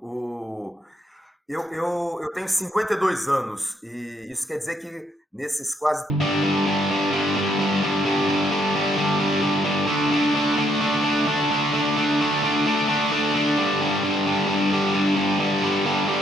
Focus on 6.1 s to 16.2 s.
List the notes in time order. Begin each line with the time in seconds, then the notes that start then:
6.20 G2 D3 G3
6.43 G2 D3 G3
6.66 G2 D3 G3
6.90 G2 D3 G3
7.12 G2 D3 G3
7.36 G2 D3 G3
7.59 G2 D3 G3
7.83 G2 D3 G3
8.05 G2 D3 G3
8.29 G2 D3 G3
8.51 G2 D3 G3
8.75 G2 D3 G3
8.97 G2 D3 G3
9.19 G2 D3 G3
9.42 G2 D3 G3
9.65 G2 D3 G3
9.87 D3 A3 D4
10.11 D3 A3 D4
10.34 D3 A3 D4
10.58 D3 A3 D4
10.81 D3 A3 D4
11.04 D3 A3 D4
11.27 D3 A3 D4
11.50 D3 A3 D4
11.73 D3 A3 D4
11.97 D3 A3 D4
12.21 D3 A3 D4
12.44 D3 A3 D4
12.67 D3 A3 D4
12.89 D3 A3 D4
13.12 D3 A3 D4
13.34 D3 A3 D4
13.58 G2 D3 G3
13.81 G2 D3 G3
14.03 G2 D3 G3
14.27 G2 D3 G3
14.48 G2 D3 G3
14.72 G2 D3 G3
14.94 G2 D3 G3
15.16 G2 D3 G3
15.39 G2 D3 G3
15.63 G2 D3 G3
15.86 G2 D3 G3
16.08 G2 D3 G3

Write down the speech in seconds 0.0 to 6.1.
O... Eu, eu, eu tenho 52 anos e isso quer dizer que nesses quase